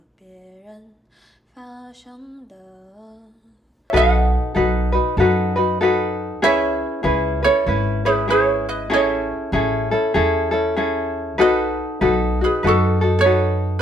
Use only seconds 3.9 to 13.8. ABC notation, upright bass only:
X:1
M:4/4
L:1/8
Q:"Swing" 1/4=97
K:Bmix
V:1 name="Upright bass" clef=bass
B,,,2 B,,,2 F,,4 | C,,2 C,,2 G,,,4 | A,,,2 A,,,2 E,,4 | B,,,2 B,,,2 F,,4 |]